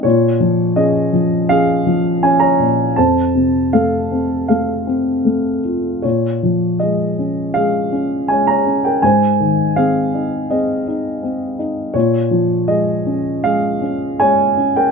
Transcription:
<<
  \new Staff \with { instrumentName = "Grand piano" } { \time 4/4 \key bes \minor \tempo 4 = 80 <f' des''>4 <aes' ees''>4 <aes' f''>4 <des'' aes''>16 <des'' bes''>8. | <c'' a''>4 <a' f''>4 <a' f''>4. r8 | <f' des''>4 <aes' ees''>4 <aes' f''>4 <des'' aes''>16 <des'' bes''>8 <bes' g''>16 | <c'' aes''>4 <aes' f''>4 <aes' ees''>4. r8 |
<f' des''>4 <aes' ees''>4 <aes' f''>4 <des'' aes''>8. <bes' g''>16 | }
  \new Staff \with { instrumentName = "Grand piano" } { \time 4/4 \key bes \minor bes,8 f8 des'8 f8 des'8 f8 des'8 bes,8 | f,8 c8 a8 c'8 a8 c'8 a8 f'8 | bes,8 f8 aes8 des'8 aes8 des'8 aes8 des'8 | aes,8 ees8 c'8 ees'8 c'8 ees'8 c'8 ees'8 |
bes,8 f8 aes8 des'8 aes8 des'8 aes8 des'8 | }
>>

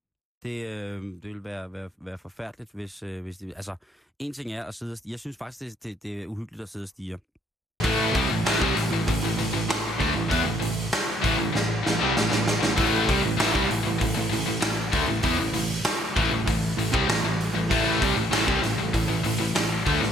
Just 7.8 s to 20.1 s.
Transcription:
<<
  \new Staff \with { instrumentName = "Distorted electric guitar" } { \clef bass \time 4/4 \key a \minor \tempo 4 = 97 <a, e a>8 <c g>16 <a, e>16 <a, e>16 <c g>16 <a, e>16 <a, e>16 <a, e>16 <a, e>16 <a, e>16 <a, e>16 <a, e>8 <d a>16 <a, e>16 | <e b>16 <a, e>16 <a, e>8 r8 <a, e>16 <a, e>16 <a, e>8 <a, e>16 <c g>16 <a, e>16 <a, e>8 <a, e>16 | <a, e a>8 <c g>16 <a, e>16 <a, e>16 <c g>16 <a, e>16 <a, e>16 <a, e>16 <a, e>16 <a, e>16 <a, e>16 <a, e>8 <d a>16 <a, e>16 | <e b>16 <a, e>16 <a, e>8 r8 <a, e>16 <a, e>16 <a, e>8 <a, e>16 <c g>16 <a, e>16 <a, e>8 <a, e>16 |
<a, e a>8 <c g>16 <a, e>16 <a, e>16 <c g>16 <a, e>16 <a, e>16 <a, e>16 <a, e>16 <a, e>16 <a, e>16 <a, e>8 <d a>16 <a, e>16 | }
  \new Staff \with { instrumentName = "Overdriven electric guitar" } { \clef bass \time 4/4 \key a \minor <a, e a>8 <c g>16 <a, e>16 <a, e>16 <c g>16 <a, e>16 <a, e>16 <a, e>16 <a, e>16 <a, e>16 <a, e>16 <a, e>8 <d a>16 <a, e>16 | <e b>16 <a, e>16 <a, e>8 r8 <a, e>16 <a, e>16 <a, e>8 <a, e>16 <c g>16 <a, e>16 <a, e>8 <a, e>16 | <a, e a>8 <c g>16 <a, e>16 <a, e>16 <c g>16 <a, e>16 <a, e>16 <a, e>16 <a, e>16 <a, e>16 <a, e>16 <a, e>8 <d a>16 <a, e>16 | <e b>16 <a, e>16 <a, e>8 r8 <a, e>16 <a, e>16 <a, e>8 <a, e>16 <c g>16 <a, e>16 <a, e>8 <a, e>16 |
<a, e a>8 <c g>16 <a, e>16 <a, e>16 <c g>16 <a, e>16 <a, e>16 <a, e>16 <a, e>16 <a, e>16 <a, e>16 <a, e>8 <d a>16 <a, e>16 | }
  \new Staff \with { instrumentName = "Overdriven electric guitar" } { \clef bass \time 4/4 \key a \minor <a, e a>8 <c g>16 <a, e>16 <a, e>16 <c g>16 <a, e>16 <a, e>16 <a, e>16 <a, e>16 <a, e>16 <a, e>16 <a, e>8 <d a>16 <a, e>16 | <e b>16 <a, e>16 <a, e>8 r8 <a, e>16 <a, e>16 <a, e>8 <a, e>16 <c g>16 <a, e>16 <a, e>8 <a, e>16 | <a, e a>8 <c g>16 <a, e>16 <a, e>16 <c g>16 <a, e>16 <a, e>16 <a, e>16 <a, e>16 <a, e>16 <a, e>16 <a, e>8 <d a>16 <a, e>16 | <e b>16 <a, e>16 <a, e>8 r8 <a, e>16 <a, e>16 <a, e>8 <a, e>16 <c g>16 <a, e>16 <a, e>8 <a, e>16 |
<a, e a>8 <c g>16 <a, e>16 <a, e>16 <c g>16 <a, e>16 <a, e>16 <a, e>16 <a, e>16 <a, e>16 <a, e>16 <a, e>8 <d a>16 <a, e>16 | }
  \new Staff \with { instrumentName = "Picked electric bass" } { \clef bass \time 4/4 \key a \minor a,,8 c,16 a,,16 a,,16 c,16 a,,16 a,,16 a,,16 a,,16 a,,16 a,,16 a,,8 d,16 a,,16 | e,16 a,,16 a,,8 r8 a,,16 r16 a,,8 a,,16 c,16 a,,16 a,,8 a,,16 | a,,8 c,16 a,,16 a,,16 c,16 a,,16 a,,16 a,,16 a,,16 a,,16 a,,16 a,,8 d,16 a,,16 | e,16 a,,16 a,,8 r8 a,,16 a,,16 a,,8 a,,16 c,16 a,,16 a,,8 a,,16 |
a,,8 c,16 a,,16 a,,16 c,16 a,,16 a,,16 a,,16 a,,16 a,,16 a,,16 a,,8 d,16 a,,16 | }
  \new DrumStaff \with { instrumentName = "Drums" } \drummode { \time 4/4 <hho bd>8 <hho bd>8 <hho sn>16 bd16 <hho sn>8 <hho bd>8 hho8 <hho sn>8 <hho bd>8 | <hho bd>8 hho8 <hho sn>8 <hho bd>8 sn8 sn8 sn16 sn16 sn16 sn16 | <hho bd>8 <hho bd>8 <hho sn>16 bd16 hho8 <hho bd>8 hho8 <hho sn>8 <hho bd>8 | <hho bd>8 hho8 <hho sn>8 <hho bd>8 <hho bd>8 hho16 bd16 <hho sn>8 hho8 |
<hho bd>8 <hho bd>8 <hho sn>16 bd16 <hho sn>8 <hho bd>8 hho8 <hho sn>8 <hho bd>16 sn16 | }
>>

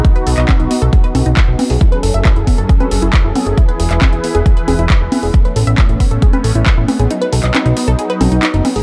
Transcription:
<<
  \new Staff \with { instrumentName = "Synth arpeggio sound" } { \time 4/4 \key b \mixolydian \tempo 4 = 136 dis'16 b'16 a'16 dis''16 dis'16 dis'16 b16 a'16 gis'16 b'16 a'16 dis'16 dis'16 dis'16 b16 gis'16 | e'16 b'16 a'16 e''16 e'16 e'16 b16 a'16 gis'16 b'16 a'16 e'16 e'16 e'16 b16 gis'16 | e'16 b'16 gis'16 e''16 e'16 e'16 b16 gis'16 gis'16 b'16 gis'16 e'16 e'16 e'16 b16 gis'16 | e'16 b'16 a'16 e''16 e'16 e'16 b16 a'16 gis'16 b'16 a'16 e'16 e'16 e'16 b16 gis'16 |
dis'16 b'16 a'16 dis''16 dis'16 dis'16 b16 a'16 gis'16 b'16 a'16 dis'16 dis'16 dis'16 b16 gis'16 | }
  \new Staff \with { instrumentName = "Supersaw synth" } { \time 4/4 \key b \mixolydian << { <b fis'>1 | <fis cis' a'>1 | <e e' b'>1 | <a cis'>1 |
<fis dis'>1 | } \\ { dis'1 | gis'1~ | gis'1 | b1~ |
b1 | } >> }
  \new Staff \with { instrumentName = "Analog synth bass" } { \clef bass \time 4/4 \key b \mixolydian r8 b,,16 b,,16 r16 b,,16 r16 b,,16 r8 b,,16 b,,16 r16 b,,16 r16 b,,16 | r8 fis,,16 fis,,16 r16 fis,,16 r16 fis,,16 r8 fis,,16 fis,,16 r16 fis,,16 r16 fis,,16 | r8 e,,16 e,,16 r16 e,,16 r16 e,,16 r8 e,,16 e,,16 r16 e,,16 r16 e,,16 | r8 a,,16 a,,16 r16 a,,16 r16 a,,16 r8 a,,16 a,,16 r16 a,,16 r16 a,,16 |
r8 b,,16 b,,16 r16 b,,16 r16 b,,16 r8 b,,16 b,,16 r16 fis,,16 r16 a,,16 | }
  \new DrumStaff \with { instrumentName = "Drums" } \drummode { \time 4/4 <hh bd>16 hh16 hho16 <hc hh>16 <hc cgho hh bd>16 hh16 hho16 hh16 <hh bd>16 hh16 <cgho hho>16 hh16 <hc hh bd>8 <cgho hho>16 hho16 | bd16 hh16 hho16 hh16 <hc hh bd>16 hh16 <hho bd>16 hh16 <hh bd>16 <cgho hh>16 hho16 hh16 <hc hh bd>8 <cgho hho>16 hh16 | <hh bd>16 hh16 hho16 <hc hh>16 <hc cgho hh bd>16 hh16 hho16 hh16 <hh bd>16 hh16 <cgho hho>16 hh16 <hc hh bd>8 <cgho hho>16 hho16 | <hh bd>16 hh16 hho16 hh16 <hc hh bd>16 hh16 <hho bd>16 hh16 <hh bd>16 <cgho hh>16 hho16 hh16 <hc hh bd>8 <cgho hho>16 hh16 |
hh16 hh16 hho16 hc16 <hc cgho hh>16 hh16 hho16 hh16 hh16 hh16 <cgho hho>16 hh16 <hc hh>16 hh16 <cgho hho>16 hho16 | }
>>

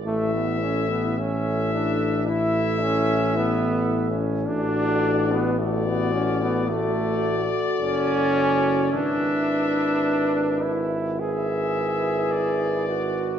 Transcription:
<<
  \new Staff \with { instrumentName = "Cornet" } { \time 4/4 \key a \major \tempo 4 = 54 e''4 e''4 e''4.~ e''16 r16 | d''4 d''4 d''2 | e''4.~ e''16 r16 e''4 d''4 | }
  \new Staff \with { instrumentName = "French horn section" } { \time 4/4 \key a \major a'4 a'4 a'2 | a'4 a'4 a'2 | b'2 b'2 | }
  \new Staff \with { instrumentName = "Euphonium" } { \time 4/4 \key a \major e'4 e'4 e'4.~ e'16 r16 | fis'4 fis'4 fis'2 | e'4.~ e'16 r16 e'2 | }
  \new Staff \with { instrumentName = "Trombone" } { \time 4/4 \key a \major a16 b16 cis'16 b16 cis'8 d'8 e'8 cis'8 \tuplet 3/2 { b4 cis'8 } | d'8. b16 a16 b16 cis'16 b16 a8. r16 cis'4 | d'4. e'8 gis'4. fis'8 | }
  \new Staff \with { instrumentName = "Tuba" } { \clef bass \time 4/4 \key a \major a,,1 | a,,2~ a,,8. r16 fis,,4 | gis,,1 | }
>>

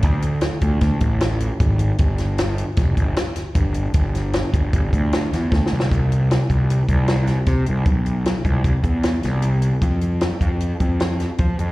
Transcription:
<<
  \new Staff \with { instrumentName = "Picked electric bass" } { \clef bass \time 5/4 \key g \mixolydian \tempo 4 = 153 d,4. d,8 d,8 a,,4. aes,,4 | g,,2 f,,8 g,,8 r4 g,,4 | g,,4. g,,8 g,,8 d,4 e,8 d,8 c,8 | c,4. c,4 c,4. c8 c,8 |
b,,4. c,8 c,16 r16 e,4 c,4. | f,4. f,4 f,4. f8 f,8 | }
  \new DrumStaff \with { instrumentName = "Drums" } \drummode { \time 5/4 <hh bd>8 hh8 <hh sn>8 <hh bd>8 <hh bd sn>8 <hh bd>8 <hh sn>8 hh8 <hh bd>8 hh8 | <hh bd>8 <hh sn>8 <hh sn>8 hh8 <hh bd sn>8 <hh bd>8 <hh sn>8 <hh sn>8 <hh bd>8 hh8 | <hh bd>8 <hh sn>8 <hh sn>8 <hh bd>8 <hh bd>8 <hh bd>8 <hh sn>8 <hh sn>8 \tuplet 3/2 { <bd sn>8 sn8 sn8 } | <hh bd>8 hh8 <hh sn>8 <hh bd>8 hh8 <hh bd>8 <hh sn>8 <hh sn>8 <hh bd sn>8 hh8 |
<hh bd>8 hh8 <hh sn>8 <hh bd>8 <hh bd>8 <hh bd>8 <hh sn>8 <hh sn>8 hh8 hh8 | <hh bd>8 hh8 <hh sn>8 <hh bd>8 hh8 <hh bd>8 <hh sn>8 <hh sn>8 <hh bd>8 hh8 | }
>>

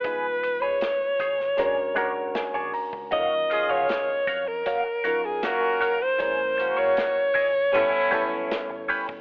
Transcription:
<<
  \new Staff \with { instrumentName = "Alto saxophone" } { \time 4/4 \key dis \minor \tempo 4 = 78 b'8. cis''2~ cis''8. r8 | dis''8. cis''4 ais'4 gis'16 ais'8. bis'16~ | bis'8. cis''2~ cis''8. r8 | }
  \new Staff \with { instrumentName = "Clean electric guitar" } { \time 4/4 \key dis \minor <ees' aes' ces''>16 r8 <ees' aes' ces''>16 r8 <ees' aes' cis''>16 r16 <d' gis' cis''>16 r16 <d' gis' cis''>16 r8 <d' gis' cis''>16 r8 | <fis' cis'' eis''>16 r8 <fis' cis'' eis''>16 r8 <fis' cis'' eis''>16 r16 <fis' cis'' eis''>16 r16 <fis' cis'' eis''>16 r8. <fis' cis'' eis''>16 r16 | <e' gis' cis''>16 r8 <e' gis' cis''>16 r8 <e' gis' dis''>16 r16 <cis' g' b'>16 r16 <cis' g' b'>16 r8. <cis' g' b'>16 r16 | }
  \new Staff \with { instrumentName = "Reed electric piano" } { \time 4/4 \key dis \minor << { r2 r8 fis''8 gis''8 ais''8 | r1 | r1 | } \\ { <g aes ces' ees' f' ces''>2 <gis cis' d' fis' ais'>8 <gis cis' d' fis' ais'>4. | <fis cis' dis' eis' a' ais'>2 r8 <fis cis' dis' eis' ais'>4. | <gis ais bis cis' e' ais'>2 <g b cis' e' a'>8 <g b cis' e' a'>4. | } >> }
  \new Staff \with { instrumentName = "Horn section" } { \time 4/4 \key dis \minor r1 | r8 <cis' eis' gis'>4 r4. <ais cis' fis'>8. r16 | r8 <ais cis' fis'>4 r8 <b cis' e'>4. r8 | }
  \new Staff \with { instrumentName = "Fingered electric bass" } { \clef bass \time 4/4 \key dis \minor f,,4 r8 aes,,8 ais,,16 r16 fis,,8 r16 ais,,16 r16 cis,16 | dis,8 r16 fis,16 r8 eis,8 r2 | ais,,8. r8. gis,,8 a,,16 r16 b,,8 r16 g,,16 r16 e,,16 | }
  \new DrumStaff \with { instrumentName = "Drums" } \drummode { \time 4/4 <hh bd>8 hh8 <hh sn>8 <hh bd>16 sn16 hh8 <hh bd>8 <hh sn>8 hho16 bd16 | <hh bd>8 hh8 <hh sn>8 <hh bd>8 <hh bd>8 hh8 <hh sn>8 hh8 | <hh bd>8 hh8 <hh sn>8 <hho bd>8 hh8 <hh bd>8 <hh sn>8 hho16 bd16 | }
>>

